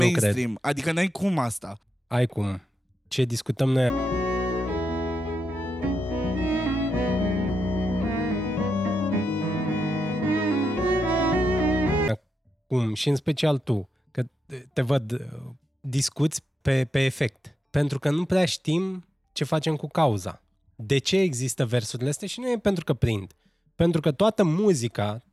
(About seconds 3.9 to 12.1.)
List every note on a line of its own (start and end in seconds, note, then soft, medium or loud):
3.90 4.09 A#1 medium
3.90 4.03 C#4 soft
3.90 4.09 E4 soft
3.90 4.09 G4 soft
3.90 4.70 C#5 medium
3.97 4.10 E4 medium
4.11 4.66 B1 soft
4.11 4.67 F#4 medium
4.30 4.61 B3 soft
4.49 4.66 D#4 soft
4.49 4.67 A4 soft
4.68 5.79 E2 soft
4.68 5.52 E4 medium
4.68 5.19 G#4 soft
4.87 5.18 B3 soft
5.07 5.37 E4 soft
5.25 5.33 G#4 soft
5.25 5.56 G#4 soft
5.45 5.75 E4 soft
5.53 5.81 A4 soft
5.64 5.82 B3 soft
5.82 6.37 B1 soft
5.82 5.90 C#4 medium
5.82 6.38 D#5 soft
5.97 6.19 F#2 soft
6.09 6.37 B3 medium
6.09 6.32 D#4 soft
6.24 6.38 F#2 soft
6.37 6.91 A#1 soft
6.37 6.67 D#4 medium
6.37 6.92 E5 soft
6.52 6.74 A#2 soft
6.66 6.92 C#4 medium
6.66 6.87 E4 soft
6.79 6.93 C#4 soft
6.92 7.46 B1 medium
6.92 7.20 B3 medium
6.92 7.46 D#5 soft
7.07 7.29 F#2 soft
7.20 7.50 G#3 medium
7.20 7.42 D#4 soft
7.34 7.56 B3 soft
7.47 8.01 B1 soft
7.47 8.04 F#3 medium
7.47 8.04 D#5 soft
7.61 7.83 F#2 soft
7.76 7.97 D#4 soft
7.89 8.02 B3 soft
8.02 8.56 G#2 medium
8.02 8.32 A#3 medium
8.02 8.58 B4 medium
8.17 8.38 D#3 soft
8.30 8.57 G#3 medium
8.30 8.52 D#4 soft
8.44 8.57 B3 soft
8.57 9.10 G2 medium
8.57 8.66 B3 medium
8.57 9.11 C#5 medium
8.72 8.93 G3 soft
8.85 8.93 A#3 medium
8.85 9.07 D#4 soft
9.00 9.13 C#4 soft
9.12 9.67 G#2 medium
9.12 9.20 G#3 medium
9.12 9.66 B4 medium
9.27 9.48 D#3 soft
9.40 9.69 E3 medium
9.40 9.62 D#4 medium
9.55 9.76 B3 soft
9.67 10.21 G#2 medium
9.67 10.24 D#3 medium
9.67 10.21 B4 medium
9.82 10.03 D#3 soft
9.95 10.17 D#4 soft
10.09 10.22 B3 soft
10.22 10.75 G#2 medium
10.22 10.52 D#4 medium
10.22 10.79 B4 medium
10.35 10.58 G#3 soft
10.50 10.78 C#4 medium
10.50 10.72 F4 medium
10.63 10.77 B3 soft
10.76 11.30 A#1 medium
10.76 11.05 F#4 medium
10.76 11.34 C#5 medium
10.90 11.12 A#2 soft
11.04 11.34 E4 medium
11.04 11.26 F#4 medium
11.18 11.32 C#4 medium
11.32 11.85 B1 medium
11.32 11.61 F#4 medium
11.32 11.87 D#5 medium
11.45 11.67 F#2 soft
11.58 11.90 D#4 medium
11.58 11.81 F#4 medium
11.72 11.86 D#4 soft
11.86 12.08 D#2 medium
11.86 12.08 G#4 loud
11.86 12.08 B4 medium
12.00 12.08 D#3 soft